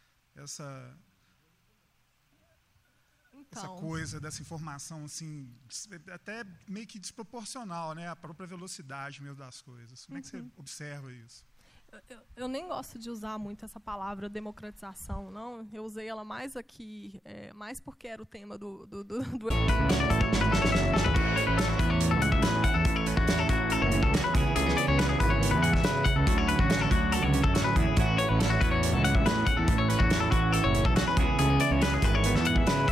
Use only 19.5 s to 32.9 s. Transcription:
Already playing: A1 A2 C#4 A4 C#5
19.68 E4 B4, kick, closed hi-hat
19.79 C#2
19.89 F#4 C#5, snare, closed hi-hat
20.00 D5
20.10 A1 E3 A4, kick, closed hi-hat
20.20 C#5, kick
20.32 G#1 E4, snare
20.41 B4
20.52 E2 A4, snare
20.62 A1 C#5, snare
20.72 F#1 C#4 E5, snare
20.94 G#1 G#4 A4, snare
21.04 B4, floor tom
21.14 A1 A2 F#4, kick, crash
21.36 C#4 C#5, closed hi-hat
21.47 A1 B4
21.57 C#4 A4, snare, closed hi-hat
21.68 E4 F#4
21.78 E2 E3 E4 B4, kick, closed hi-hat
21.89 F#4 C#5
22.01 closed hi-hat
22.11 C#2 A4
22.22 C#4 F#5, closed hi-hat
22.32 E5, kick
22.42 E2 A2 G#4 B4, snare, closed hi-hat
22.64 E4 F#5, kick, closed hi-hat
22.74 E2 A4
22.85 A1 A2, kick, closed hi-hat
22.96 C#5
23.06 C#4 B4, closed hi-hat
23.17 E2 F#4, kick
23.27 E4, snare, closed hi-hat
23.39 A4
23.49 A1 E3 F#4, kick, closed hi-hat
23.70 A4, closed hi-hat
23.81 F#1 C#5
23.92 C#4, closed hi-hat
24.03 C#2 A4, kick
24.14 E2 F#4 G#4, snare, closed hi-hat
24.24 B4
24.34 C#2 C#3 E3 B3 E4 G#4, kick, closed hi-hat
24.56 C#2 A3 G#4, closed hi-hat
24.66 B3, snare
24.77 C#4 D5, closed hi-hat
24.87 C#2 E4 C#5
24.98 E3 G#4 B4, snare, closed hi-hat
25.09 G#4
25.20 G#1 B4, kick, closed hi-hat
25.30 C#5
25.41 B3, closed hi-hat
25.51 E2 B4
25.62 G#2 G#4 F#5, closed hi-hat
25.73 E5, kick, snare
25.84 C#3 E4 B4, snare, closed hi-hat
26.04 C#3 F#5, kick, closed hi-hat
26.15 C#2 A4
26.26 D2 D3 F#3 C#4 E4 F#4, kick, closed hi-hat
26.38 C#5
26.48 C#4 B4, closed hi-hat
26.59 A1 F#4, kick
26.69 C#4, snare, closed hi-hat
26.80 E4 A4
26.90 D2 F#3 F#4, kick, closed hi-hat
27.12 A4, closed hi-hat
27.22 C#2 C#5
27.33 C#4, closed hi-hat
27.43 F#2 A4, kick
27.54 A2 F#4 G#4, snare, closed hi-hat
27.64 B4
27.76 E2 E4 G#4, kick, closed hi-hat
27.97 A1 A2 E3 C#4 E4 F#4, kick, closed hi-hat
28.18 C#4 C#5, closed hi-hat
28.29 A1 B4
28.39 E4 A4, snare, closed hi-hat
28.50 F#4
28.61 E2 E3 F#4 B4, kick, closed hi-hat
28.71 C#5
28.83 closed hi-hat
28.93 C#2 A4
29.04 C#4 F#5, closed hi-hat
29.15 E5, kick
29.25 E2 A2 G#4 B4, snare, closed hi-hat
29.46 C#4 F#5, kick, closed hi-hat
29.57 E2 E4 A4
29.68 A1 A2, kick, closed hi-hat
29.78 C#5
29.89 C#4 B4, closed hi-hat
29.99 E2 F#4, kick
30.10 E4, snare, closed hi-hat
30.20 A4
30.31 A1 E3 F#4, kick, closed hi-hat
30.52 A4, closed hi-hat
30.64 F#1 C#5
30.75 C#4, closed hi-hat
30.85 B1 A4, kick
30.96 E2 F#4 G#4, snare, closed hi-hat
31.08 B4
31.17 C#2 C#3 E3 B3 E4 G#4, kick, closed hi-hat
31.39 C#2 A3 G#4, closed hi-hat
31.50 B3
31.60 E4 D5, closed hi-hat
31.71 C#2 C#5
31.81 E3 G#4 B4, snare, closed hi-hat
31.94 G#4
32.02 G#1 B4, kick, closed hi-hat
32.15 C#5
32.24 B3, closed hi-hat
32.34 E2 A4, snare
32.45 G#2 G#4 F#5, closed hi-hat
32.56 E5, kick
32.67 C#3 E4 B4, snare, closed hi-hat
32.88 E5, kick, closed hi-hat

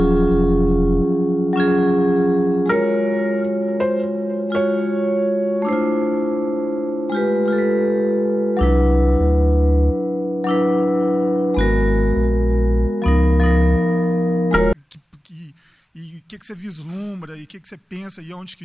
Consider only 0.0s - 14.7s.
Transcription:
Already playing: D#1 F3 F#3 C#4 F4 G#4
0.30 F1
1.53 F#3 C#4
1.57 F4 G#4
2.66 G#3 F4 A#4
2.70 F#4 C#5
3.80 C5
4.50 G#3 F4 F#4
4.55 C#5
5.62 A3 D4
5.66 E4 C5
5.73 F4
7.10 G#3 F4
7.15 G4 B4
7.46 G#3 F4
7.50 G4 A4
7.58 B4
8.57 C2 F#3 D4
8.61 E4 B4
9.20 D2
10.44 F#3 D4
10.48 E4 B4
11.55 G#1 G#3 B3
11.59 F#4 A#4
12.16 A#1
13.02 C#2 F3 B3 D#4
13.08 A#4
13.39 F3 B3
13.44 D#4 A#4
14.51 D#1 G#3 F4 A#4
14.55 F#4 C#5

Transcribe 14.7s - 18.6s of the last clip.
que, que e o que, que você vislumbra, e o que, que você pensa, e onde que